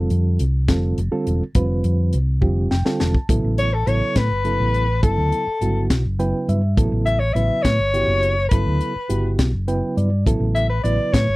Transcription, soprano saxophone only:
3.59 3.75 C#5 medium
3.73 3.89 A4 medium
3.87 4.19 C#5 medium
4.17 5.02 B4 medium
5.03 5.86 A4 medium
7.06 7.21 E5 medium
7.19 7.35 C#5 medium
7.33 7.64 E5 medium
7.63 8.48 C#5 medium
8.49 9.34 B4 medium
10.55 10.69 E5 medium
10.70 10.83 B4 medium
10.84 11.15 D5 medium
11.13 11.35 C#5 medium

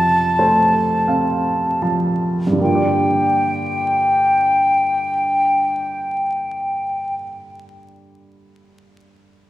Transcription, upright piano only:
0.00 2.56 F2 soft
0.00 1.77 C3 soft
0.00 1.81 F3 soft
0.39 2.56 A3 soft
0.39 1.04 C5 soft
1.08 2.56 C4 soft
1.08 1.78 F5 soft
1.82 2.58 F3 soft
1.82 2.57 A5 soft
2.47 7.00 G2 soft
2.53 7.05 D3 soft
2.58 7.11 A#3 soft
2.64 7.16 F4 soft
2.69 7.22 G4 soft
2.75 7.28 D5 soft

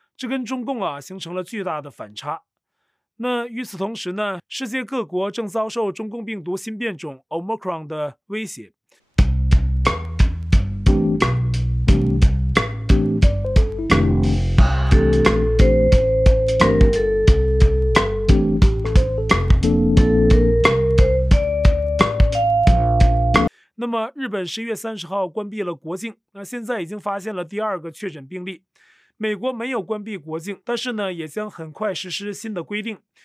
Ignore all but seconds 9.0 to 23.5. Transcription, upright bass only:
9.19 9.83 C2 medium
9.86 10.50 E2 medium
10.53 11.17 G1 medium
11.21 11.85 B1 medium
11.88 12.52 C2 medium
12.56 13.20 A1 medium
13.23 13.87 G1 medium
13.91 14.55 F1 medium
14.58 15.22 C2 loud
15.26 15.90 A#1 medium
15.93 16.57 A1 medium
16.61 17.25 G1 medium
17.28 17.96 C2 loud
17.96 18.59 G1 medium
18.62 19.26 A1 medium
19.31 19.94 F1 medium
19.97 20.61 A#1 loud
20.65 21.29 C2 medium
21.31 21.96 D2 medium
22.00 22.64 A1 medium
22.67 23.31 A#1 loud
23.35 23.47 D2 medium

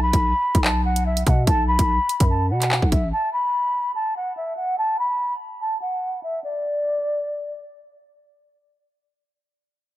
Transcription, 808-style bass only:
0.00 0.12 B1 loud
0.13 0.33 B1 loud
0.55 1.24 B1 loud
1.27 1.46 B2 loud
1.47 1.78 B1 loud
1.79 1.99 B1 loud
2.20 2.52 F#2 loud
2.51 2.81 B2 loud
2.82 3.05 B1 loud
3.03 3.12 A1 loud

